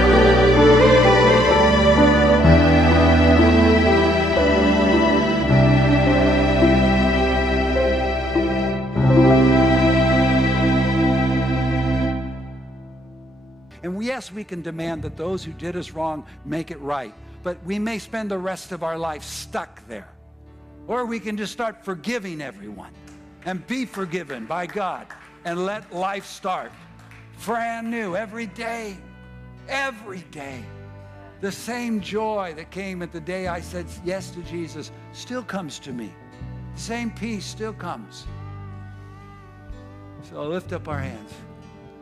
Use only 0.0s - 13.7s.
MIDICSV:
0, 0, Header, 1, 7, 480
1, 0, Start_track
1, 0, Key_signature, 0, "major"
1, 0, Tempo, 927357
1, 1263, Time_signature, 3, 2, 24, 8
1, 1747, Tempo, 1000000
1, 2227, Tempo, 1127820
1, 3667, Tempo, 1176471
1, 6094, End_track
2, 0, Start_track
2, 0, Title_t, "Violin section"
2, 0, Program_c, 0, 48
2, 0, Note_on_c, 0, 79, 50
2, 301, Note_off_c, 0, 79, 0
2, 304, Note_on_c, 0, 83, 52
2, 1264, Note_on_c, 0, 79, 45
2, 1266, Note_off_c, 0, 83, 0
2, 1739, Note_off_c, 0, 79, 0
2, 1747, Note_on_c, 0, 79, 45
2, 2218, Note_off_c, 0, 79, 0
2, 2229, Note_on_c, 0, 83, 41
2, 2699, Note_on_c, 0, 79, 41
2, 2701, Note_off_c, 0, 83, 0
2, 4036, Note_off_c, 0, 79, 0
2, 4159, Note_on_c, 0, 79, 44
2, 5404, Note_off_c, 0, 79, 0
2, 6094, End_track
3, 0, Start_track
3, 0, Title_t, "Violin section"
3, 0, Program_c, 1, 48
3, 0, Note_on_c, 1, 74, 57
3, 1266, Note_off_c, 1, 74, 0
3, 1268, Note_on_c, 1, 76, 49
3, 2685, Note_off_c, 1, 76, 0
3, 2700, Note_on_c, 1, 76, 43
3, 4036, Note_off_c, 1, 76, 0
3, 4161, Note_on_c, 1, 76, 45
3, 5406, Note_off_c, 1, 76, 0
3, 6094, End_track
4, 0, Start_track
4, 0, Title_t, "Cello section"
4, 0, Program_c, 2, 48
4, 0, Note_on_c, 2, 67, 65
4, 297, Note_on_c, 2, 69, 74
4, 298, Note_off_c, 2, 67, 0
4, 414, Note_off_c, 2, 69, 0
4, 422, Note_on_c, 2, 72, 67
4, 538, Note_on_c, 2, 71, 68
4, 539, Note_off_c, 2, 72, 0
4, 658, Note_off_c, 2, 71, 0
4, 661, Note_on_c, 2, 72, 66
4, 778, Note_on_c, 2, 74, 67
4, 781, Note_off_c, 2, 72, 0
4, 1262, Note_on_c, 2, 62, 70
4, 1263, Note_off_c, 2, 74, 0
4, 1738, Note_off_c, 2, 62, 0
4, 1746, Note_on_c, 2, 64, 55
4, 2227, Note_off_c, 2, 64, 0
4, 2227, Note_on_c, 2, 62, 53
4, 2579, Note_off_c, 2, 62, 0
4, 2580, Note_on_c, 2, 64, 49
4, 2698, Note_on_c, 2, 62, 60
4, 2700, Note_off_c, 2, 64, 0
4, 3170, Note_off_c, 2, 62, 0
4, 3178, Note_on_c, 2, 60, 45
4, 3667, Note_off_c, 2, 60, 0
4, 4154, Note_on_c, 2, 60, 52
4, 5399, Note_off_c, 2, 60, 0
4, 6094, End_track
5, 0, Start_track
5, 0, Title_t, "Grand piano"
5, 0, Program_c, 3, 0
5, 0, Control_c, 3, 64, 127
5, 0, Note_on_c, 3, 35, 52
5, 63, Note_on_c, 3, 57, 40
5, 294, Note_on_c, 3, 62, 42
5, 441, Note_off_c, 3, 57, 0
5, 542, Note_on_c, 3, 67, 40
5, 679, Note_off_c, 3, 62, 0
5, 780, Note_on_c, 3, 69, 42
5, 927, Note_off_c, 3, 67, 0
5, 1022, Note_on_c, 3, 62, 39
5, 1168, Note_off_c, 3, 69, 0
5, 1243, Note_off_c, 3, 35, 0
5, 1264, Note_off_c, 3, 62, 0
5, 1264, Note_on_c, 3, 40, 48
5, 1272, Control_c, 3, 64, 0
5, 1356, Control_c, 3, 64, 127
5, 1508, Note_on_c, 3, 59, 36
5, 1751, Note_on_c, 3, 64, 38
5, 1889, Note_off_c, 3, 59, 0
5, 1980, Note_on_c, 3, 67, 36
5, 2129, Note_off_c, 3, 64, 0
5, 2209, Note_off_c, 3, 40, 0
5, 2223, Note_on_c, 3, 71, 36
5, 2365, Note_off_c, 3, 67, 0
5, 2463, Note_on_c, 3, 64, 33
5, 2601, Note_off_c, 3, 71, 0
5, 2700, Note_on_c, 3, 36, 38
5, 2701, Note_off_c, 3, 64, 0
5, 2710, Control_c, 3, 64, 0
5, 2803, Control_c, 3, 64, 127
5, 2942, Note_on_c, 3, 60, 29
5, 3181, Note_on_c, 3, 64, 33
5, 3326, Note_off_c, 3, 60, 0
5, 3419, Note_on_c, 3, 67, 32
5, 3569, Note_off_c, 3, 64, 0
5, 3666, Note_on_c, 3, 72, 31
5, 3812, Note_off_c, 3, 67, 0
5, 3909, Note_on_c, 3, 64, 31
5, 4060, Note_off_c, 3, 72, 0
5, 4141, Note_off_c, 3, 36, 0
5, 4155, Note_off_c, 3, 64, 0
5, 4156, Note_on_c, 3, 36, 37
5, 4166, Control_c, 3, 64, 0
5, 4185, Note_on_c, 3, 48, 37
5, 4211, Note_on_c, 3, 60, 38
5, 4240, Note_on_c, 3, 64, 36
5, 4258, Control_c, 3, 64, 127
5, 4268, Note_on_c, 3, 67, 37
5, 4298, Note_on_c, 3, 76, 37
5, 5401, Note_off_c, 3, 36, 0
5, 5430, Note_off_c, 3, 48, 0
5, 5457, Note_off_c, 3, 60, 0
5, 5486, Note_off_c, 3, 64, 0
5, 5513, Note_off_c, 3, 67, 0
5, 5543, Note_off_c, 3, 76, 0
5, 6094, End_track
6, 0, Start_track
6, 0, Title_t, "Viola section"
6, 0, Program_c, 4, 48
6, 0, Note_on_c, 4, 59, 54
6, 300, Note_off_c, 4, 59, 0
6, 304, Note_on_c, 4, 57, 51
6, 771, Note_off_c, 4, 57, 0
6, 776, Note_on_c, 4, 55, 51
6, 1020, Note_off_c, 4, 55, 0
6, 1021, Note_on_c, 4, 59, 51
6, 1256, Note_off_c, 4, 59, 0
6, 1262, Note_on_c, 4, 59, 47
6, 1738, Note_off_c, 4, 59, 0
6, 1746, Note_on_c, 4, 57, 49
6, 1978, Note_on_c, 4, 55, 46
6, 1980, Note_off_c, 4, 57, 0
6, 2696, Note_off_c, 4, 55, 0
6, 2701, Note_on_c, 4, 55, 44
6, 4037, Note_off_c, 4, 55, 0
6, 4160, Note_on_c, 4, 64, 49
6, 5405, Note_off_c, 4, 64, 0
6, 6094, End_track
7, 0, Start_track
7, 0, Title_t, "Double bass section"
7, 0, Program_c, 5, 48
7, 0, Note_on_c, 5, 35, 54
7, 761, Note_off_c, 5, 35, 0
7, 779, Note_on_c, 5, 38, 44
7, 1254, Note_off_c, 5, 38, 0
7, 1262, Note_on_c, 5, 40, 51
7, 2225, Note_on_c, 5, 38, 37
7, 2227, Note_off_c, 5, 40, 0
7, 2689, Note_off_c, 5, 38, 0
7, 2697, Note_on_c, 5, 36, 42
7, 4052, Note_off_c, 5, 36, 0
7, 4152, Note_on_c, 5, 36, 47
7, 5397, Note_off_c, 5, 36, 0
7, 6094, End_track
0, 0, End_of_file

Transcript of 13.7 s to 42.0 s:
And yes, we can demand that those who did us wrong make it right. But we may spend the rest of our life stuck there. Or we can just start forgiving everyone and be forgiven by God and let life start brand new every day. Every day. The same joy that came at the day I said yes to Jesus still comes to me. The same peace still comes. So lift up our hands.